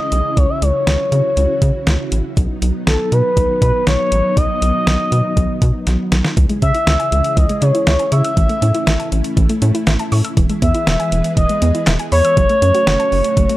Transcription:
Already playing: string machine C#3 C#4 E4 G#4, analog synth lead D#5
0.12 analog synth bass B1, closed hi-hat
0.37 analog synth bass C#2, string machine F#4, analog synth lead C#5, kick, closed hi-hat
0.49 analog synth lead E5
0.62 analog synth bass C#2, analog synth lead C#5, closed hi-hat
0.87 analog synth bass C#2, snare, closed hi-hat
1.12 analog synth bass C#3, closed hi-hat
1.37 analog synth bass C#2, closed hi-hat
1.62 analog synth bass C#3, kick, closed hi-hat
1.87 analog synth bass C#2, snare, closed hi-hat
2.12 analog synth bass A1, closed hi-hat
2.37 analog synth bass B1, string machine F#3 B3 D#4, kick, closed hi-hat
2.62 analog synth bass B1, closed hi-hat
2.87 analog synth bass B1, analog synth lead A4, snare, closed hi-hat
3.12 analog synth bass B2, analog synth lead B4, closed hi-hat
3.37 analog synth bass B1, kick, closed hi-hat
3.62 analog synth bass B2, analog synth lead B4, kick, closed hi-hat
3.87 analog synth bass B1, analog synth lead C#5, snare, closed hi-hat
4.12 analog synth bass A1, closed hi-hat
4.37 analog synth bass B1, analog synth lead D#5, kick, closed hi-hat
4.62 analog synth bass B1, closed hi-hat
4.87 analog synth bass B1, snare, closed hi-hat
5.12 analog synth bass B2, closed hi-hat
5.37 analog synth bass B1, kick, closed hi-hat
5.62 analog synth bass B2, kick, closed hi-hat
5.87 analog synth bass B1, snare, closed hi-hat
6.12 analog synth bass B1, snare, closed hi-hat
6.25 snare
6.37 analog synth bass C#2, string machine C#3 C#4 E4 G#4, synth arpeggio sound E3, kick, closed hi-hat
6.49 synth arpeggio sound G#3, closed hi-hat
6.62 analog synth bass C#3, synth arpeggio sound C#4, analog synth lead E5, kick, closed hi-hat
6.75 synth arpeggio sound E4, closed hi-hat
6.87 analog synth bass C#2, synth arpeggio sound E5, snare, closed hi-hat
7.00 synth arpeggio sound G#5, closed hi-hat
7.12 analog synth bass C#2, closed hi-hat
7.24 closed hi-hat
7.37 analog synth bass C#2, synth arpeggio sound E3, analog synth lead D#5, kick, closed hi-hat
7.49 synth arpeggio sound G#3, closed hi-hat
7.62 analog synth bass C#3, synth arpeggio sound C#4, analog synth lead C#5, closed hi-hat
7.75 synth arpeggio sound E4, closed hi-hat
7.87 analog synth bass C#2, analog synth lead C#5, synth arpeggio sound E5, snare, closed hi-hat
7.99 synth arpeggio sound G#5, closed hi-hat
8.12 analog synth bass C#3, analog synth lead E5, synth arpeggio sound C#6, closed hi-hat
8.24 synth arpeggio sound E6, closed hi-hat
8.37 analog synth bass A1, synth arpeggio sound E3, string machine A3, kick, closed hi-hat
8.49 synth arpeggio sound A3, closed hi-hat
8.62 analog synth bass A2, synth arpeggio sound C#4, closed hi-hat
8.74 synth arpeggio sound E4, closed hi-hat
8.87 analog synth bass A1, synth arpeggio sound E5, snare, closed hi-hat
8.99 synth arpeggio sound A5, closed hi-hat
9.12 analog synth bass A1, closed hi-hat
9.24 closed hi-hat
9.37 analog synth bass A1, synth arpeggio sound E3, kick, closed hi-hat
9.49 synth arpeggio sound A3, closed hi-hat
9.62 analog synth bass A2, synth arpeggio sound C#4, closed hi-hat
9.75 synth arpeggio sound E4, closed hi-hat
9.87 analog synth bass A1, synth arpeggio sound E5, snare, closed hi-hat
9.99 synth arpeggio sound A5, closed hi-hat
10.12 analog synth bass A2, synth arpeggio sound C#6, open hi-hat
10.24 synth arpeggio sound E6, closed hi-hat
10.37 analog synth bass E1, synth arpeggio sound E3, string machine E3 G#4 B4, kick, closed hi-hat
10.49 synth arpeggio sound G#3, closed hi-hat
10.62 analog synth bass E2, synth arpeggio sound B3, analog synth lead E5, kick, closed hi-hat
10.74 synth arpeggio sound E4, closed hi-hat
10.87 analog synth bass E1, synth arpeggio sound E5, snare, closed hi-hat
11.00 synth arpeggio sound G#5, closed hi-hat
11.12 analog synth bass E1, closed hi-hat
11.24 closed hi-hat
11.37 analog synth bass E1, synth arpeggio sound E3, analog synth lead D#5, kick, closed hi-hat
11.49 synth arpeggio sound G#3, closed hi-hat
11.62 analog synth bass E2, synth arpeggio sound B3, closed hi-hat
11.75 synth arpeggio sound E4, closed hi-hat
11.87 analog synth bass E1, synth arpeggio sound E5, snare, clap, closed hi-hat
11.99 synth arpeggio sound G#5, closed hi-hat
12.12 analog synth bass E2, analog synth lead C#5, synth arpeggio sound B5, open hi-hat
12.25 synth arpeggio sound E6, closed hi-hat
12.37 analog synth bass F#1, synth arpeggio sound F#3, string machine A3 C#4 F#4, kick, closed hi-hat
12.49 synth arpeggio sound A3, closed hi-hat
12.62 analog synth bass F#2, synth arpeggio sound C#4, closed hi-hat
12.75 synth arpeggio sound F#4, closed hi-hat
12.87 analog synth bass F#1, synth arpeggio sound F#5, snare, closed hi-hat
13.00 synth arpeggio sound A5, closed hi-hat
13.12 analog synth bass F#1, open hi-hat
13.24 closed hi-hat
13.37 analog synth bass F#1, synth arpeggio sound F#3, kick, closed hi-hat
13.49 synth arpeggio sound A3, closed hi-hat

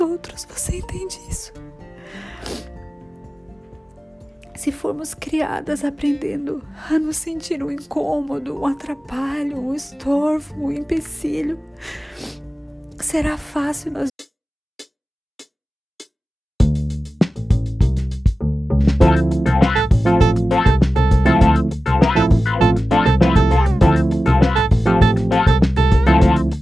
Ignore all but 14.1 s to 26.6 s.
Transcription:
14.19 closed hi-hat
14.79 closed hi-hat
15.39 closed hi-hat
16.00 closed hi-hat
16.60 double bass D2, kick, closed hi-hat
16.75 closed hi-hat
16.90 closed hi-hat
17.05 closed hi-hat
17.21 snare
17.36 double bass A1, closed hi-hat
17.50 double bass A1, kick, closed hi-hat
17.66 closed hi-hat
17.81 double bass C2, kick, closed hi-hat
17.97 snare, closed hi-hat
18.11 closed hi-hat
18.26 kick, closed hi-hat
18.40 double bass D2
18.70 double bass C#2
18.87 snare
19.00 double bass D2, reed electric piano F3 A3 C4 E4, clean electric guitar C4 F4 A4, kick, closed hi-hat
19.16 muted clean electric guitar stroke, closed hi-hat
19.31 muted clean electric guitar stroke, closed hi-hat
19.45 double bass C2, clean electric guitar C4 F4 A4, closed hi-hat
19.61 clean electric guitar C4 F4 B4, snare
19.75 double bass A1, tenor saxophone A4, closed hi-hat
19.91 double bass A1, muted clean electric guitar stroke, kick, open hi-hat
20.05 reed electric piano F3 A3 C4 F4, clean electric guitar C4 F4 A4, closed hi-hat
20.21 double bass A1, tenor saxophone A4, muted clean electric guitar stroke, kick, closed hi-hat
20.36 muted clean electric guitar stroke, closed hi-hat
20.51 clean electric guitar C4 F4 A4, closed hi-hat
20.65 double bass C2, tenor saxophone A4, muted clean electric guitar stroke, kick, closed hi-hat
20.81 muted clean electric guitar stroke, snare
20.96 double bass C2, tenor saxophone A4, muted clean electric guitar stroke, closed hi-hat
21.11 double bass C2, kick, closed hi-hat
21.25 double bass C#2, reed electric piano F3 A3 C4 E4, clean electric guitar C4 F4 A4, closed hi-hat
21.41 double bass D2, clean electric guitar C4 F4 A4, kick, closed hi-hat
21.56 muted clean electric guitar stroke, closed hi-hat
21.71 muted clean electric guitar stroke, closed hi-hat
21.86 double bass C2, clean electric guitar C4 F4 A4, closed hi-hat
22.01 clean electric guitar C4 F4 B4, snare
22.15 double bass A1, reed electric piano F3 A3 C4 E4, tenor saxophone A4, closed hi-hat
22.31 double bass A1, muted clean electric guitar stroke, kick, open hi-hat
22.46 clean electric guitar C4 F4 B4, closed hi-hat
22.60 double bass A1, reed electric piano F3 A3 C4 F4, tenor saxophone A4, muted clean electric guitar stroke, closed hi-hat
22.76 muted clean electric guitar stroke, snare, closed hi-hat
22.91 reed electric piano F3 A3 C4 D4, clean electric guitar C4 F4 A4, closed hi-hat
23.05 double bass C2, tenor saxophone A4, muted clean electric guitar stroke, closed hi-hat
23.21 reed electric piano F3 A3 C4 E4, clean electric guitar C4 F4 B4, snare
23.36 double bass C2, tenor saxophone A4, muted clean electric guitar stroke, kick, closed hi-hat
23.51 double bass C2, clean electric guitar C4 F4 A4, closed hi-hat
23.66 double bass C#2, muted clean electric guitar stroke, closed hi-hat
23.81 double bass D2, reed electric piano F3 A3 C4 E4, clean electric guitar C4 F4 A4, kick, closed hi-hat
23.96 muted clean electric guitar stroke, closed hi-hat
24.11 muted clean electric guitar stroke, closed hi-hat
24.26 double bass C2, clean electric guitar C4 F4 A4, closed hi-hat
24.41 clean electric guitar C4 F4 B4, snare
24.56 double bass A1, tenor saxophone A4, closed hi-hat
24.71 double bass A1, muted clean electric guitar stroke, kick, open hi-hat
24.86 reed electric piano F3 A3 C4 G4, clean electric guitar C4 F4 A4, closed hi-hat
25.01 double bass A1, tenor saxophone A4, kick, closed hi-hat
25.16 muted clean electric guitar stroke, snare, closed hi-hat
25.31 clean electric guitar C4 F4 A4, closed hi-hat
25.46 double bass C2, tenor saxophone A4, muted clean electric guitar stroke, kick, closed hi-hat
25.62 muted clean electric guitar stroke, snare
25.76 double bass C2, tenor saxophone A4, muted clean electric guitar stroke, closed hi-hat
25.91 double bass C2, kick, closed hi-hat
26.06 double bass C#2, reed electric piano F3 A3 C4 E4, clean electric guitar C4 F4 A4, closed hi-hat
26.21 double bass D2, clean electric guitar C4 F4 A4, kick, closed hi-hat
26.36 muted clean electric guitar stroke, closed hi-hat
26.51 muted clean electric guitar stroke, closed hi-hat

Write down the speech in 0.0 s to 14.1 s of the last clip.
outros. Você entende isso? se formos criadas aprendendo a nos sentir um incômodo, um atrapalho, um estorvo, um empecilho, será fácil nós